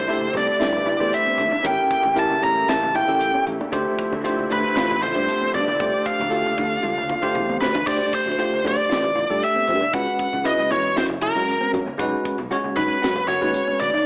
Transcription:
Already playing: D3 G3 C4 D4 E4 C5
0.08 A3 D4 E4 G4 A4, closed hi-hat
0.21 muted fretless electric bass stroke, high conga
0.33 C2 C4, closed hi-hat, low conga
0.37 D5
0.60 G2 E4, snare, closed hi-hat
0.72 high conga
0.86 E4, closed hi-hat, high conga
0.99 E2 A3 D4 G4 C5
1.13 E5, closed hi-hat
1.26 C4, muted fretless electric bass stroke
1.38 E2, closed hi-hat, low conga
1.52 D4, muted fretless electric bass stroke, high conga
1.63 A1 C#3 A3 A#3 C#4 E4 G4 A#4, kick, closed hi-hat
1.67 G5
1.91 muted fretless electric bass stroke, kick, closed hi-hat
2.03 A1, low conga
2.15 C#4 E4 G4 A#4 A5, closed hi-hat
2.30 high conga
2.42 A1 C#4 A#5, closed hi-hat, low conga
2.68 A1 E4 A5, snare, closed hi-hat
2.83 high conga
2.95 E4 G5, closed hi-hat, high conga
3.08 A1 C#4 E4 G4 A4
3.21 closed hi-hat
3.34 C#4, muted fretless electric bass stroke
3.47 A1, closed hi-hat, low conga
3.61 D4, high conga
3.72 D2 D3 F3 A3 C4 D4 E4 G4 C5, kick, closed hi-hat
3.99 muted fretless electric bass stroke, kick, closed hi-hat
4.12 D2, low conga
4.24 A3 D4 F4 G4 C5, closed hi-hat
4.38 muted fretless electric bass stroke, high conga
4.49 D2 D4 B4, closed hi-hat, low conga
4.76 A1 F4 B4, snare, closed hi-hat
4.91 high conga
5.02 F4 C5, closed hi-hat, high conga
5.15 G2 A3 D4 G4 C5
5.29 closed hi-hat
5.41 C4, muted fretless electric bass stroke
5.54 G2 D5, closed hi-hat, low conga
5.68 D4, muted fretless electric bass stroke, high conga
5.79 C2 A3 D4 G4 C5, kick, closed hi-hat
6.06 F5, muted fretless electric bass stroke, kick, closed hi-hat
6.19 D2, low conga
6.29 A3 D4 F4 G4 A4, closed hi-hat
6.46 high conga
6.57 D2 D4, kick, closed hi-hat, low conga
6.83 D2 F4, high tom
6.98 high conga
7.09 F4, kick, high conga
7.22 D2 A3 D4 G4 C5, kick
7.35 E2, mid tom
7.49 C4, high conga
7.61 D2 B4, snare, low conga
7.74 D4, floor tom, high conga
7.86 D2 A3 D4 G4 C5 D5, kick, crash
8.13 C5, muted fretless electric bass stroke, kick, closed hi-hat
8.26 D2, low conga
8.38 A3 D4 F4 G4 C5, closed hi-hat
8.53 muted fretless electric bass stroke, high conga
8.64 D2 D4 D5, closed hi-hat, low conga
8.89 A1 F4, snare, closed hi-hat
9.04 high conga
9.15 F4, closed hi-hat, high conga
9.29 G2 A3 D4 G4 A4
9.42 E5, closed hi-hat
9.56 C4, muted fretless electric bass stroke
9.68 G2, closed hi-hat, low conga
9.81 D4, muted fretless electric bass stroke, high conga
9.93 C#2 G#3 C#4 F#4 B4 F#5, kick, closed hi-hat
10.19 muted fretless electric bass stroke, kick, closed hi-hat
10.33 C#2, low conga
10.44 G#3 C#4 E4 F#4 B4 D#5, closed hi-hat
10.59 high conga
10.70 E2 C#4 C#5, closed hi-hat, low conga
10.96 F#2 E4 C5, snare, closed hi-hat
11.09 high conga
11.22 E4 A#4, closed hi-hat, high conga
11.35 F#2 G#3 C#4 F#4 A#4
11.48 closed hi-hat
11.61 C4, muted fretless electric bass stroke
11.73 F#2, closed hi-hat, low conga
11.86 C#4, high conga
11.98 B1 G#3 C#4 D#4 F#4 B4, kick, closed hi-hat
12.25 muted fretless electric bass stroke, kick, closed hi-hat
12.38 B1, low conga
12.51 G#3 C#4 F#4 C#5, closed hi-hat
12.64 muted fretless electric bass stroke, high conga
12.76 B1 D#4 B4, closed hi-hat, low conga
13.02 F#2 F#4, snare, closed hi-hat
13.16 high conga
13.28 F#4 C#5, closed hi-hat, high conga
13.41 D#2 G#3 C#4 F#4 B4
13.54 closed hi-hat
13.68 C#4, muted fretless electric bass stroke
13.80 D#2 D5, closed hi-hat, low conga
13.94 D#4, high conga

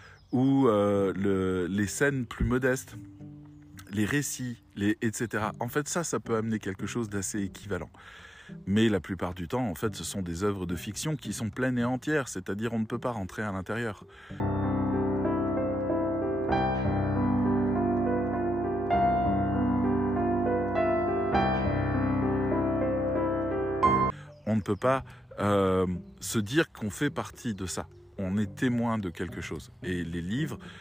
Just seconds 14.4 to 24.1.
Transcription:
Already playing: C2 G2 E4 G4 C5 A5
14.64 C4
14.93 G4
15.25 E4
15.57 C5
15.90 E4
16.22 G4
16.48 C2 G5
16.85 G2
17.16 B3
17.45 G4
17.75 F4
18.06 B4
18.33 F4
18.64 G4
18.90 C2 F5
19.25 G2
19.55 B3
19.84 G4
20.16 F4
20.46 B4
20.75 F4 E5
21.08 G4
21.32 C2 G5
21.65 G2
21.94 C4
22.22 G4
22.51 E4
22.81 C5
23.15 E4
23.51 G4
23.83 C2 C6

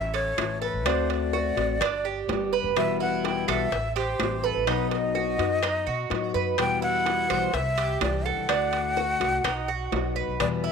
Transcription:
Already playing: A1 E5
0.14 A4 C#5, high timbale
0.37 A1 E3 A3 C#4 E4, high bongo, low bongo, high timbale, claves
0.62 A4 B4, high bongo
0.73 A1
0.85 D2 D3 A3 C4 D4 F#4 C5, high bongo, high timbale, claves
1.09 D5, high bongo, high timbale
1.33 F#4, high bongo
1.57 A1 A3 C4 F#4, high bongo, high timbale
1.80 G1 D4, muted steel-string acoustic guitar stroke, high bongo, high timbale, claves
2.05 G4
2.28 G1 G3 B3 D4 G4, high bongo, low bongo, high timbale, low timbale
2.53 B4, high bongo
2.64 F#1
2.76 E1 B2 E3 G3 B3 F#4 E5, high bongo, high timbale, claves
3.00 E4 F#5, high bongo
3.25 G5, high bongo, high timbale
3.48 B1 E3 G3 B3 F#4 A4 E5, high bongo, high timbale, claves
3.72 A1 E5, muted steel-string acoustic guitar stroke, high bongo
3.96 G4 C5, high timbale
4.19 A1 E3 G3 C4 E4, high bongo, low bongo, high timbale, low timbale, claves
4.43 A4 B4, high bongo
4.55 A1
4.67 B1 B2 F#3 B3 D#4 F#4 B4, high bongo, high timbale, claves
4.91 D#5, high bongo, high timbale
5.15 F#4, high bongo
5.38 F#2 F#3 B3 D#4 F#4, high bongo, high timbale
5.63 D#4, muted steel-string acoustic guitar stroke, high bongo, high timbale, claves
5.87 B2 F#4
6.10 A2 F#3 B3 D#4 F#4, high bongo, low bongo, high timbale
6.34 F#2 B4, high bongo
6.58 E2 B2 E3 G3 B3 F#4 G5, high bongo, high timbale, claves
6.82 E4 F#5, high bongo
7.06 high bongo, high timbale
7.29 B1 E3 G3 B3 F#4 C5, high bongo, high timbale, claves
7.53 C2 E5, high bongo
7.78 G4, high timbale
8.01 C2 E3 G3 D4 E4 D5, high bongo, low bongo, high timbale, low timbale, claves
8.25 A4 F#5, high bongo
8.37 C2
8.49 D2 D3 A3 D4 F#4, high bongo, high timbale, claves
8.73 high bongo, high timbale
8.97 F#4, high bongo
9.20 C2 A3 D4 F#4, high bongo, high timbale
9.44 B1 D#4, muted steel-string acoustic guitar stroke, high bongo, high timbale, claves
9.68 F#4
9.92 B1 F#3 B3 D#4 F#4, high bongo, low bongo, high timbale, low timbale
10.16 B4, high bongo
10.28 B1
10.40 E2 B2 E3 G3 B3 E4 D5, high bongo, high timbale, claves
10.64 E4 E5, high bongo

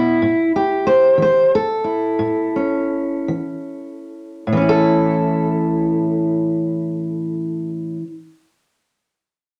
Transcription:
Already playing: B2 A3 E4
0.22 A2
0.56 G4
0.87 C5
1.18 E3
1.22 C5
1.55 A4
1.84 E4
2.19 A2
2.56 C#4
3.28 E3
4.47 A2
4.52 E3
4.57 C#4
4.62 E4
4.69 A4

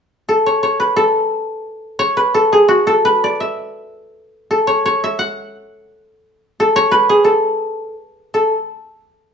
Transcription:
0.29 A4
0.46 C#5
0.63 C#5
0.80 B4
0.96 A4
1.99 C#5
2.17 B4
2.34 A4
2.53 G#4
2.68 F#4
2.87 A4
3.05 B4
3.24 D5
3.40 E5
4.51 A4
4.67 C#5
4.86 C#5
5.04 E5
5.19 F#5
6.60 A4
6.76 C#5
6.92 B4
7.09 G#4
7.24 A4
8.34 A4

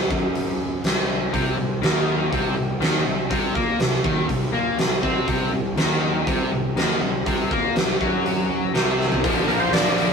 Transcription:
0.10 F#2, kick
0.35 open hi-hat
0.84 C2, snare, open hi-hat
1.33 C2 C3, kick, open hi-hat
1.57 C2 C3
1.81 D#2 D#3, snare, open hi-hat
2.31 C2 C3, kick, open hi-hat
2.56 C2 C3
2.80 D#2 D#3, snare, open hi-hat
3.05 C2 C3
3.30 C2 C3, kick, open hi-hat
3.54 A#2 A#3, kick
3.79 C2 C3, snare, open hi-hat
4.04 D#2 D#3, kick
4.28 C2 C3, kick, open hi-hat
4.53 A#2 A#3
4.78 C2 C3, snare, open hi-hat
5.03 C3 C4, kick
5.28 C2 C3, kick, open hi-hat
5.51 C2 C3
5.76 D#2 D#3, snare, open hi-hat
6.27 C2 C3, kick, open hi-hat
6.51 C2 C3
6.75 D#2 D#3, snare, open hi-hat
7.00 C2 C3
7.26 C2 C3, kick, open hi-hat
7.51 A#2 A#3, kick
7.75 C2 C3, snare, open hi-hat
8.00 F#2 F#3, kick
8.26 open hi-hat
8.74 C2 C3, snare, open hi-hat
9.01 snare
9.12 floor tom
9.23 A#1 A#2 D3 F3 A#3 D4, kick, open hi-hat
9.27 F4
9.47 A#1 F3 A#3 D4 A#4, open hi-hat
9.60 C5
9.72 A#1 A#2 D3 F3 A#3 D4 D5, snare, open hi-hat
9.96 A#1 F3 A#3 D4, open hi-hat

